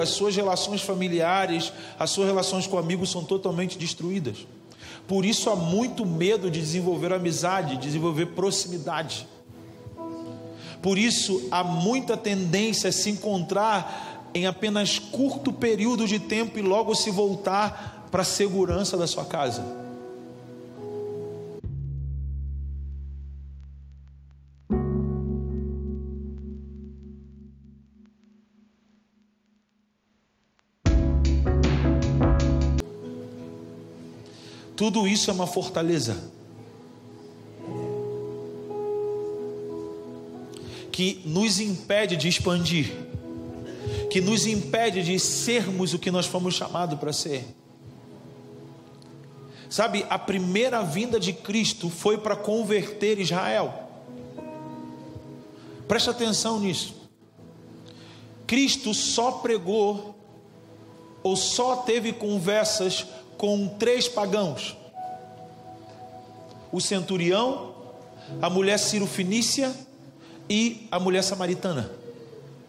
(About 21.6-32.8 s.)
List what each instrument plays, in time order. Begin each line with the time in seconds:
Already playing: reed electric piano B3 C#4 E4
21.64 upright bass C#2
24.70 upright bass C#2, reed electric piano G#3 A#3 F#4
30.85 upright bass C#2, reed electric piano B3 C#4 E4, kick, closed hi-hat
31.25 closed hi-hat
31.46 upright bass C#2, reed electric piano B3 C#4 F#4
31.63 snare, closed hi-hat
31.84 reed electric piano B3 C#4 E4
32.02 upright bass C#2, closed hi-hat
32.21 reed electric piano B3 C#4 E4, kick
32.40 closed hi-hat
32.61 closed hi-hat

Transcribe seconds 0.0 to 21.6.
as suas relações familiares, as suas relações com amigos são totalmente destruídas. Por isso há muito medo de desenvolver amizade, desenvolver proximidade. Por isso, há muita tendência a se encontrar em apenas curto período de tempo e logo se voltar para a segurança da sua casa.